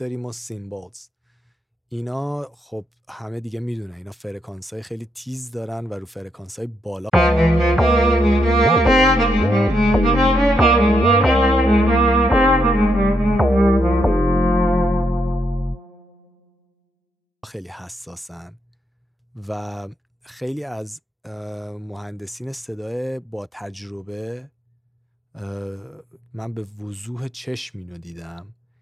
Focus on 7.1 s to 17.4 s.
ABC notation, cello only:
X:1
M:4/4
L:1/16
Q:1/4=139
K:Fm
V:1 name="Cello" clef=bass
F,2 =E,2 F,2 B,4 A,2 B,4 | C3 B, A,2 G,2 A,3 B, C2 D2 | B,2 A,2 B,2 C4 A,2 B,4 | C3 B, A,2 G,2 A,3 G,3 F,2 |
F,12 z4 | z16 |]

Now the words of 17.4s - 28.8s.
خیلی حساسن. و خیلی از مهندسین صدای با تجربه من به وضوح چشم اینو دیدم.